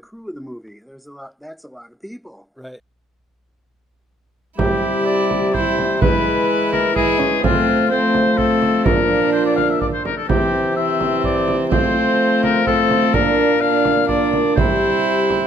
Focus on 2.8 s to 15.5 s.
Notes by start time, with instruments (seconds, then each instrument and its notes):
4.58 bassoon C3, trombone G3, violin E4, oboe G4, frame drum
5.05 oboe D5
5.31 frame drum
5.54 trombone G3, violin E4, oboe C5, frame drum
5.78 frame drum
6.01 bassoon E3, trombone G#3, violin E4, oboe B4, frame drum
6.72 oboe A#4, frame drum
6.96 trombone G#3, violin E4, oboe G#4, frame drum
7.19 violin C#4, frame drum
7.43 bassoon F3, trombone A3, violin C4, oboe F4, frame drum
7.90 trombone A3, violin C4, oboe C5
8.14 frame drum
8.37 trombone A3, violin C4, oboe A4, frame drum
8.62 frame drum
8.84 bassoon A#2, trombone F3, violin D4, oboe A#4, frame drum
9.33 oboe C5
9.45 oboe D5
9.56 oboe F5, frame drum
9.70 oboe E5
9.81 oboe D5, frame drum
9.94 oboe C5
10.05 oboe A#4, frame drum
10.17 oboe A4
10.29 bassoon C3, trombone E3, violin C4, oboe G4, frame drum
10.76 trombone E3, violin C4, oboe E5
11.01 frame drum
11.24 oboe D5, frame drum
11.48 frame drum
11.71 bassoon F3, trombone A3, violin C4, oboe C5, frame drum
12.43 oboe A#4, frame drum
12.66 trombone A3, violin C4, oboe A4, frame drum
12.91 frame drum
13.14 bassoon A#2, trombone A#3, violin D4, oboe A#4, frame drum
13.61 trombone A#3, violin D4, oboe F5
13.85 frame drum
14.07 trombone A#3, violin D4, oboe D5, frame drum
14.33 frame drum
14.56 bassoon C3, trombone G3, violin E4, oboe C5, frame drum
15.30 frame drum